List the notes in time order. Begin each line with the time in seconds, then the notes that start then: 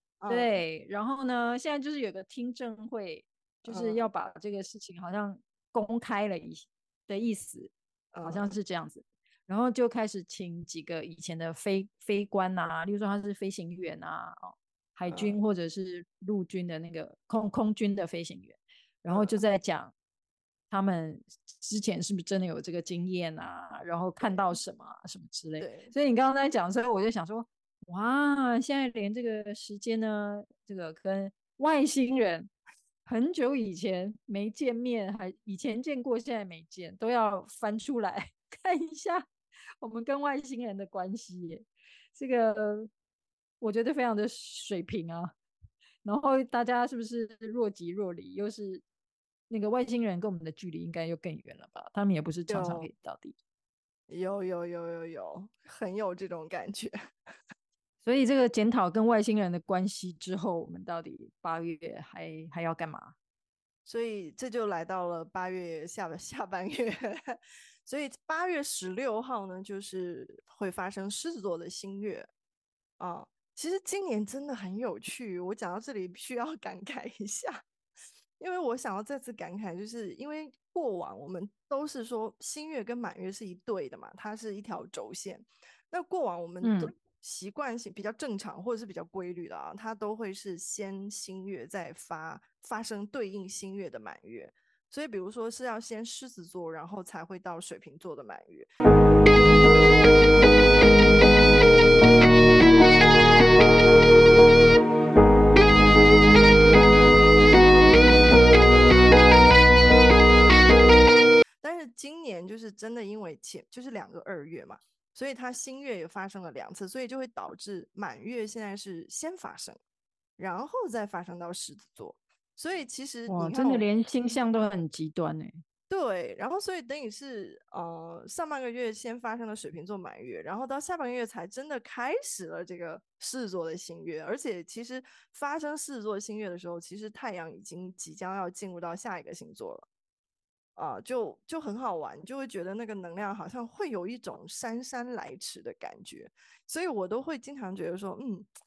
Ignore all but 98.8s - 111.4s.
Already playing: B3 D#4
98.85 G#1 G#2 D#3 G#3 B3 D#4 G#4
99.27 G#4
99.45 G#1
99.64 B3 D#4 A#4
100.04 G#1 A#4
100.42 B3 D#4 G#4 B4
100.82 G#1 A#4
101.22 B3 D#4 G#4 B4
101.61 E1 A#4
102.01 D#1 A#2 D#3 A#3 D#4 F#4 A#4
102.22 F#4
102.60 D#1 E4
102.79 A#3 D#4 F#4
103.01 G#4
103.20 D#1
103.41 F#4
103.58 D#1 A#3 D#4 G#4 A#4
104.37 A#3 D#4 F#4
105.16 G#1 G#2 D#3 G#3 B3 D#4 G#4
105.57 G#4
105.76 G#1
105.95 B3 D#4 G#4
106.34 G#1 A#4
106.74 B3 D#4 G#4 B4
107.13 G#1
107.53 B3 D#4 F#4
107.93 A#1 B4
108.31 B1 B2 F#3 B3 D#4 A#4
108.37 A#4
108.53 G#4
108.91 B1 F#4
109.11 B3 D#4 G#4 B4
109.32 A#4
109.50 B1 B4
109.90 B1 B3 D#4 A#4
110.11 G#4
110.50 F#4
110.68 B3 D#4 G#4 A#4
110.89 A#4
111.09 A#4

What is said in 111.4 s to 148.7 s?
但是今年就是真的，因为前就是两个二月嘛，所以它新月也发生了两次，所以就会导致满月现在是先发生，然后再发生到狮子座。所以其实哇，真的连星象都很极端呢。对，然后所以等于是呃上半个月先发生了水瓶座满月，然后到下半个月才真的开始了这个狮子座的新月，而且其实发生狮子座新月的时候，其实太阳已经即将要进入到下一个星座了，啊、呃，就就很好玩，就会觉得那个能量好像会有一种姗姗来迟的感觉，所以我都会经常觉得说，嗯，